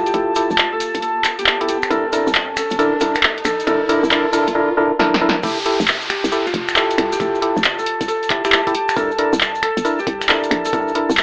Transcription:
Already playing: C2 E4 F4 G4 A4 A5, riser
0.06 G4, closed hi-hat, maracas
0.14 F1 E4 G4 A4, kick, closed hi-hat, maracas
0.35 E4 G4 A4, open hi-hat, maracas
0.50 F1, maracas
0.58 clap, closed hi-hat, maracas
0.72 A4
0.80 open hi-hat, maracas
0.94 C2, kick, closed hi-hat, maracas
1.02 A4, closed hi-hat, maracas
1.24 kick, clap, open hi-hat, maracas
1.39 G4, closed hi-hat, maracas
1.46 clap, maracas
1.61 E4 G4 A4, kick, closed hi-hat
1.68 G4, open hi-hat, maracas
1.82 finger snap, closed hi-hat, maracas
1.90 C2 D4 E4 A4 A#4, kick, closed hi-hat, maracas
2.13 D4 E4 A4 A#4, open hi-hat, maracas
2.27 C2, maracas
2.34 clap, closed hi-hat, maracas
2.57 A4, finger snap, open hi-hat, maracas
2.70 G1, closed hi-hat, maracas
2.79 D4 E4 A4 A#4, closed hi-hat, maracas
3.01 C2 D4 E4 A4 A#4, kick, open hi-hat, maracas
3.15 finger snap, closed hi-hat, maracas
3.22 clap, maracas
3.38 closed hi-hat
3.45 A#1 A4, finger snap, open hi-hat, maracas
3.60 closed hi-hat, maracas
3.67 C2 D4 E4 A4 A#4, kick, closed hi-hat, maracas
3.89 D4 E4 A4 A#4, open hi-hat, maracas
4.03 C2, maracas
4.11 D4 E4 A4 A#4, clap, closed hi-hat
4.33 D4 E4 A4 A#4, open hi-hat, maracas
4.47 G1, kick, closed hi-hat, maracas
4.55 D4 E4 A4 A#4
4.77 D4 E4 A4 A#4
4.99 D4 E4 A4 A#4, snare
5.14 snare
5.21 D4 E4 A4 A#4
5.29 snare
5.43 F1 E4 G4 A4 A5, kick, closed hi-hat, crash, downlifter, maracas
5.58 maracas
5.66 E4 G4 A4, open hi-hat
5.80 F1, maracas
5.88 clap, closed hi-hat, maracas
6.01 maracas
6.09 G4, finger snap, open hi-hat
6.24 C2, closed hi-hat, maracas
6.32 E4 G4 A4, closed hi-hat, maracas
6.46 F4, maracas
6.54 F1, kick, open hi-hat
6.68 finger snap, open hi-hat, maracas
6.76 E4 G4 A4, clap, maracas
6.91 closed hi-hat, maracas
6.98 C2, finger snap, open hi-hat
7.12 G4, closed hi-hat, maracas
7.20 F1 E4 G4 A4, kick, closed hi-hat, maracas
7.35 maracas
7.42 E4 G4 A4, open hi-hat
7.57 F1, maracas
7.64 clap, closed hi-hat, maracas
7.79 A4, maracas
7.86 open hi-hat
8.01 C2, kick, closed hi-hat, maracas
8.08 A4, closed hi-hat, maracas
8.23 closed hi-hat, maracas
8.30 E4 G4 A4, kick, clap, open hi-hat
8.45 E4 G4 A4, finger snap, closed hi-hat, maracas
8.52 clap, maracas
8.67 E4 G4 A4, kick, closed hi-hat, maracas
8.74 G4, open hi-hat
8.89 finger snap, closed hi-hat, maracas
8.96 C2 D4 E4 A4 A#4, kick, closed hi-hat, maracas
9.11 maracas
9.18 D4 E4 A4 A#4, open hi-hat
9.33 C2, maracas
9.41 clap, closed hi-hat, maracas
9.55 maracas
9.63 A4, finger snap, open hi-hat
9.77 G1, closed hi-hat, maracas
9.85 D4 E4 A4 A#4, closed hi-hat, maracas
9.99 G4, maracas
10.07 C2, kick, open hi-hat
10.21 finger snap, open hi-hat, maracas
10.29 D4 E4 A4 A#4, clap, maracas
10.44 closed hi-hat, maracas
10.51 A#1, finger snap, open hi-hat
10.65 A4, closed hi-hat, maracas
10.73 C2 D4 E4 A4 A#4, kick, closed hi-hat, maracas
10.88 maracas
10.95 D4 E4 A4 A#4, open hi-hat
11.10 C2, maracas
11.17 clap, closed hi-hat, maracas

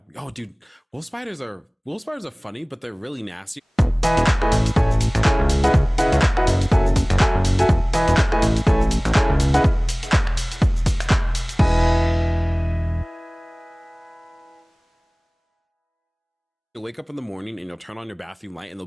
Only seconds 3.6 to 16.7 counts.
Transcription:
3.79 E1, kick, closed hi-hat, cabasa
4.03 E3 E4 B4 D#5 G#5, open hi-hat, ride, cabasa
4.17 E1, closed hi-hat, cabasa
4.27 kick, clap, open hi-hat, cabasa
4.42 A3 E4 B4 D#5 G#5, finger snap
4.52 A1, open hi-hat, ride, cabasa
4.66 closed hi-hat, cabasa
4.76 A1 A3 E4 A4 C#5 G#5, kick, closed hi-hat, cabasa
4.91 cabasa
5.01 open hi-hat, ride, cabasa
5.15 A1, finger snap, closed hi-hat, cabasa
5.25 C#3 E4 A4 C#5 G#5, kick, clap, closed hi-hat, cabasa
5.39 C#2
5.49 open hi-hat, ride, cabasa
5.64 C#3 E4 B4 D#5 F#5, closed hi-hat, cabasa
5.74 C#2, kick, closed hi-hat, cabasa
5.98 C#3 E4 B4 D#5 F#5, open hi-hat, ride, cabasa
6.12 C#2, closed hi-hat, cabasa
6.22 kick, clap, closed hi-hat, cabasa
6.37 F#3 E4 B4 D#5 F#5, finger snap
6.47 F#1, open hi-hat, ride, cabasa
6.61 closed hi-hat, cabasa
6.71 F#1 F#3 F#4 A4 E5 G#5, kick, closed hi-hat, cabasa
6.86 cabasa
6.96 kick, open hi-hat, ride, cabasa
7.10 F#1, finger snap, closed hi-hat, cabasa
7.20 F#3 F#4 A4 E5 G#5, kick, clap, closed hi-hat, cabasa
7.35 F#1
7.45 open hi-hat, ride, cabasa
7.59 F#4 A4 E5 G#5, closed hi-hat, cabasa
7.69 E1, kick, closed hi-hat, cabasa
7.94 E3 E4 B4 D#5 G#5, open hi-hat, ride, cabasa
8.08 E1, closed hi-hat, cabasa
8.18 kick, clap, open hi-hat, cabasa
8.32 A3 E4 B4 D#5 G#5, finger snap
8.42 A1, open hi-hat, ride, cabasa
8.56 closed hi-hat, cabasa
8.67 A1 A3 E4 A4 C#5 G#5, kick, closed hi-hat, cabasa
8.81 cabasa
8.91 open hi-hat, ride, cabasa
9.05 A1, finger snap, closed hi-hat, cabasa
9.15 C#3 E4 A4 C#5 G#5, kick, clap, closed hi-hat, cabasa
9.30 C#2
9.40 open hi-hat, ride, cabasa
9.54 C#3 E4 B4 D#5 F#5, closed hi-hat, cabasa
9.64 kick, closed hi-hat, cabasa
9.89 open hi-hat, ride, cabasa
10.03 closed hi-hat, cabasa
10.13 kick, clap, open hi-hat, cabasa
10.27 finger snap
10.37 open hi-hat, ride, cabasa
10.52 closed hi-hat, cabasa
10.62 kick, closed hi-hat, cabasa
10.77 cabasa
10.86 kick, open hi-hat, ride, cabasa
11.00 finger snap, closed hi-hat, cabasa
11.10 kick, clap, closed hi-hat, cabasa
11.35 open hi-hat, ride, cabasa
11.49 closed hi-hat, cabasa
11.59 E1 E4 B4 D#5 G#5, kick, crash

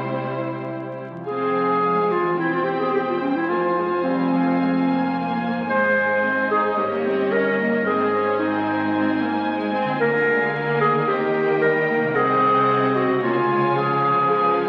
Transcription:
Already playing: C3 G3 E4 G4 C5
1.10 F2
1.15 F3
1.19 F4
1.24 C4 G#4 F5 G#5
1.28 F1 F2 C5
1.84 G#3
2.12 F4
2.21 E2
2.26 C4
2.31 G4
2.35 E1 C4 E4 A#4 G5
2.40 E2
2.53 F4
2.64 G4
2.80 G#4
2.93 G4
3.08 F4
3.21 C#4
3.33 F2 E4
3.37 C4
3.41 F4
3.46 F4 G#4 F5 G#5
3.50 F1 F2 A#3
3.78 G#3
4.03 G3 C4
4.32 F3
4.59 G#3
4.86 A#3
5.51 G#2
5.55 C4
5.60 D#4
5.64 G#4
5.69 G#1 G#2 G#3 C5 D#5
6.23 C4
6.51 D#4 G#4
6.59 G2
6.64 C#4
6.68 D#4
6.73 A#4
6.77 G1 G2 A#3 G4 C#5 D#5
7.05 C4
7.32 C#4 A#4
7.59 A#3
7.67 G#2
7.72 C4
7.76 D#4
7.81 G#4
7.85 G#1 G#2 C4 G#4 C5 G#5
8.13 C#4
8.39 C4 D#4
8.94 C4
9.21 A#3
9.49 G#3
9.75 C4
9.84 D3
9.88 A#3
9.92 F4
9.97 D2 A#3 G#4 A#4 F5
10.02 D3
10.28 G#3
10.55 A#3
10.81 G#4
10.90 D#3
10.94 A#3
10.99 D#4
11.04 G4
11.08 D#2 D#3 C4 D#5 G5
11.36 A#3
11.62 G3 A#4
11.90 A#3
11.97 C3
12.02 G#3
12.07 D#4
12.11 F#4
12.15 C2 C3 C4 G#4 D#5 F#5
12.96 F#4
13.05 C#3
13.10 G#3
13.14 C#4
13.18 F4
13.23 C#2 C#3 A#3 F4 C#5 F5 G#5
13.50 G#3
13.76 F3 G#4
14.11 C#3
14.16 G#3
14.20 B3
14.25 F4
14.29 C#2 C#3 G#4 B4 F5 G#5

